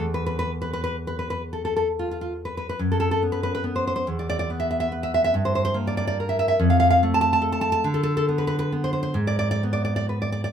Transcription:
nylon-string guitar
0.00 E2
0.14 B4
0.26 B4
0.39 B4
0.62 B4
0.73 B4
0.84 B4
1.07 B4
1.19 B4
1.30 B4
1.53 A4
1.65 A4
1.76 A4
1.99 F4
2.11 F4
2.21 F4
2.45 B4
2.57 B4
2.69 B4
2.79 F#2
2.92 A4
3.00 A4
3.11 A4
3.23 B3
3.32 B4
3.43 B4
3.55 B4
3.64 B3
3.76 C5
3.87 C5
3.96 C5
4.07 E2
4.19 D5
4.29 D5
4.39 D5
4.50 B3
4.60 E5
4.71 E5
4.80 E5
4.92 B4
5.03 E5
5.14 E5
5.24 E5
5.34 G2
5.45 C5
5.55 C5
5.65 C5
5.74 A#3
5.87 D5
5.97 D5
6.07 D5
6.20 A#4
6.29 E5
6.39 E5
6.48 E5
6.59 F2
6.70 F5
6.80 F5
6.90 F5
7.03 A3
7.14 A5
7.21 A5
7.33 A5
7.42 A4
7.52 A5
7.61 A5
7.72 A5
7.84 D3
7.94 A4
8.03 A4
8.17 A4
8.29 B3
8.38 B4
8.47 B4
8.59 B4
8.72 B3
8.84 C5
8.93 C5
9.03 C5
9.14 G#2
9.27 D5
9.39 D5
9.51 D5
9.63 B3
9.73 D5
9.85 D5
9.96 D5
10.09 B4
10.22 D5
10.32 D5
10.44 D5

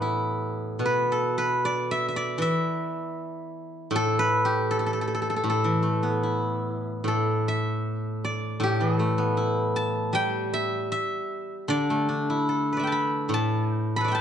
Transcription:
guzheng
Already playing: A2 E3 A3 B3 G4 A4 B4
0.02 E4
0.79 B2
0.86 B4
1.12 A4
1.38 B4
1.65 D5
1.91 E5
2.08 E5
2.16 D5
2.38 E3 E5
3.91 A2
3.96 A4
4.19 B4
4.45 G4
4.71 A4
4.79 A4
4.86 A4
4.93 A4
5.01 A4
5.08 A4
5.14 A4
5.22 A4
5.30 A4
5.36 A4
5.44 A2
5.50 A4
5.64 E3
5.83 A3
6.03 B3
6.23 E4
7.04 A2 A4
7.48 E5
8.24 D5
8.60 A2 G4
8.81 E3 G#4
8.96 A3 A4
9.18 B3
9.37 E4
9.76 A5
10.13 G3 G5
10.54 E5
10.92 E5
11.68 D3 D5
11.90 A3
12.09 D4
12.30 E4
12.49 A4
12.73 B4
12.77 D5 E5
12.83 G5 A5
12.92 B5
13.29 A2
13.34 A5
13.71 G5
13.96 A4 B5
14.01 B4 D5
14.08 E5 G5
14.15 A5

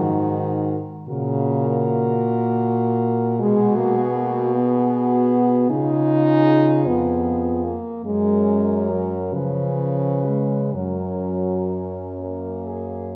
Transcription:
french horn
Already playing: G#2 D#3 F#4 A#4
1.08 A#2 C#3 F#4 A#4
3.39 B2 G#3 F#4 G#4
3.77 A#3
3.97 B3
4.16 A#3
4.54 B3 F#4 G#4
5.70 C#3 D#4 F4 G#4
6.87 F2 B3
7.65 A#3
8.05 F#2 G#3 C#4 A#4
8.90 F#3
9.33 C#3 F3 C#4 B4
10.26 G#3
10.74 F#2 F#3 C#4 A#4
12.19 A#3 A#4
12.68 G#4

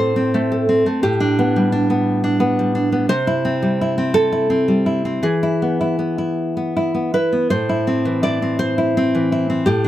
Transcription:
nylon-string guitar
Already playing: A2 A3 C4 A4 C5
0.16 C4
0.34 A3
0.52 A4
0.69 C4
0.86 A3
1.03 A2 G4
1.20 D4
1.39 B3
1.56 G3
1.72 D4
1.90 B3
2.24 D4
2.40 B3
2.59 G3
2.75 D4
2.92 B3
3.09 C3 C5
3.27 E4
3.45 C4
3.62 G3
3.81 E4
3.98 C4
4.14 A4
4.32 E4
4.50 C4
4.68 G3
4.86 E4
5.05 C4
5.23 E3 G#4
5.43 E4
5.62 B3
5.81 E4
5.99 B3
6.18 E4
6.57 B3
6.77 E4
6.94 B3
7.14 E4 B4
7.33 B3
7.50 A2 C5
7.69 E4
7.87 C4
8.05 E3
8.23 E4 D5
8.42 C4
8.59 C5
8.78 E4
8.97 C4
9.15 E3
9.32 E4
9.50 C4
9.66 A2 G4
9.84 D4

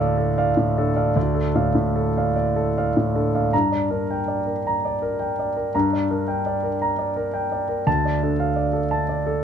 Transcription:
grand piano
Already playing: D2 A2 D4 A4 F5
0.00 D5
0.18 A4
0.38 D5 F5
0.57 A2
0.78 D4 A4
0.96 D5 F5
1.16 D2 D5
1.34 A4
1.55 A2 D5 F5
1.75 A2
1.96 A4
2.17 D5 F5
2.36 D5
2.56 A4
2.78 D5 F5
2.97 A2
3.15 D4 A4
3.35 D5 F5
3.53 G2 A#5
3.72 D5
3.90 D4 A#4
4.11 G5
4.28 D5
4.46 A#4
4.67 A#5
4.85 D5
5.02 A#4
5.19 G5
5.39 D5
5.56 A#4
5.75 G2 A#5
5.93 D5
6.11 D4 A#4
6.28 G5
6.46 D5
6.63 A#4
6.82 A#5
6.98 D5
7.16 A#4
7.34 G5
7.52 D5
7.68 A#4
7.87 D2 A5
8.05 D5
8.23 D4 A4
8.40 F5
8.56 D5
8.73 A4
8.91 A5
9.09 D5
9.27 A4

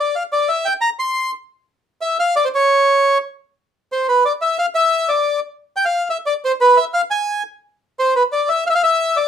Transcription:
bandoneon
0.00 D5
0.15 F5
0.32 D5
0.48 E5
0.65 G5
0.81 A#5
0.99 C6
2.01 E5
2.20 F5
2.36 D5
2.45 C5
2.55 C#5
3.92 C5
4.08 B4
4.25 D5
4.41 E5
4.59 F5
4.75 E5
5.09 D5
5.76 G5
5.85 F5
6.10 E5
6.26 D5
6.45 C5
6.61 B4
6.77 E5
6.94 F5
7.11 G#5
7.99 C5
8.16 B4
8.32 D5
8.49 E5
8.70 E5
8.75 F5
8.83 E5
9.16 D5

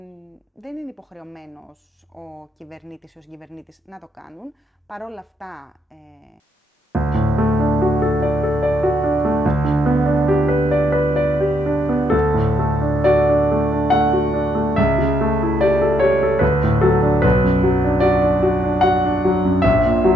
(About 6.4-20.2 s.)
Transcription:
grand piano
6.95 D2
7.14 A2
7.38 A3
7.60 D4
7.82 F#4
8.02 A4
8.22 D5
8.43 A4
8.63 D5
8.83 F#4
9.04 D4
9.25 A3
9.46 D2
9.65 D3
9.86 B3
10.06 D4
10.28 G4
10.48 B4
10.71 D5
10.92 B4
11.16 D5
11.40 G4
11.66 D4
11.89 B3
12.10 D2 A4
12.34 A2
12.59 A3
12.81 D4
13.04 F#4 D5
13.29 D4
13.52 A3
13.72 D4
13.90 A3 F#5
14.13 F#4
14.34 D4
14.55 A3
14.76 C#2 E5
14.98 C#3
15.21 A3
15.43 E4
15.61 G4 D5
15.82 A4
15.99 G4 C#5
16.23 A4
16.39 D2 B4
16.63 A2
16.81 F#3 A4
17.02 D4
17.22 B1 B4
17.44 F#2
17.63 F#3
17.84 D4
18.00 F#4 D5
18.22 D4
18.43 F#4
18.64 D4
18.81 F#4 F#5
19.05 D4
19.25 F#3
19.45 F#2
19.62 A#1 E5
19.86 A#2
20.04 F#3

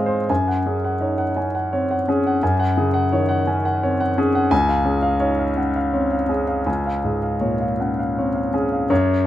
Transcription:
grand piano
Already playing: G#2 G#3 C4 G#4 C5 C#5 F5 G#5
0.06 C5
0.30 F#2 G#5
0.48 F#5
0.66 C#4 G#4
0.84 F#5
1.01 D#4 C#5
1.18 F#5
1.37 C#4 G#5
1.55 F#5
1.73 C4 C#5
1.91 F#5
2.08 C#4 G#4
2.27 F#5
2.43 F#2 G#5
2.59 F#5
2.77 C#3 G#4
2.94 F#5
3.13 D#3 C#5
3.29 F#5
3.47 C#4 G#5
3.65 F#5
3.83 C4 C#5
4.00 F#5
4.18 C#4 G#4
4.35 F#5
4.51 C#2 G#5
4.69 F5
4.85 C#4 G#4
5.03 F5
5.20 D#4 C#5
5.39 F5
5.57 C#4 F#5
5.76 F5
5.93 C4 C#5
6.12 F5
6.29 C#4 G#4
6.48 F5
6.66 C#2 G#5
6.86 F5
7.04 G#2 G#4
7.23 F5
7.41 A#2 C#5
7.60 F5
7.80 C#4 F#5
7.99 F5
8.18 C4 C#5
8.35 F5
8.54 C#4 G#4
8.73 F5
8.90 F#2 C#5

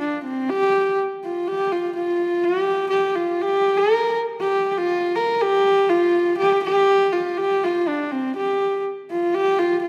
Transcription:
horsehead fiddle
0.00 D4
0.24 C4
0.50 G4
1.24 F4
1.48 G4
1.72 F4
1.96 F4
2.44 G4
2.90 G4
3.15 F4
3.42 G4
3.77 A#4
4.40 G4
4.71 G4
4.78 F4
5.15 A#4
5.41 G4
5.89 F4
6.38 G4
6.63 G4
7.12 F4
7.38 G4
7.63 F4
7.88 D4
8.11 C4
8.36 G4
9.11 F4
9.34 G4
9.58 F4
9.82 F4

